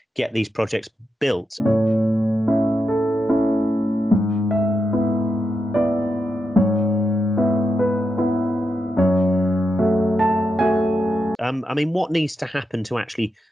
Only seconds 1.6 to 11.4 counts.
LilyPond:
\new Staff \with { instrumentName = "Grand piano" } { \time 3/4 \key e \mixolydian \tempo 4 = 74 << { cis''4. a'4 r8 | r8 e''4. d''4 | cis''4. b'4 r8 | cis''4. a''8 gis''4 | } \\ { a,4 <cis' e' e''>4 <cis' e' e''>4 | gis,4 <b e' e''>4 <b e' e''>4 | gis,4 <b e' e''>4 <b e' e''>4 | fis,4 <a fis' e''>4 <a fis' e''>4 | } >> }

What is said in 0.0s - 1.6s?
get these projects built.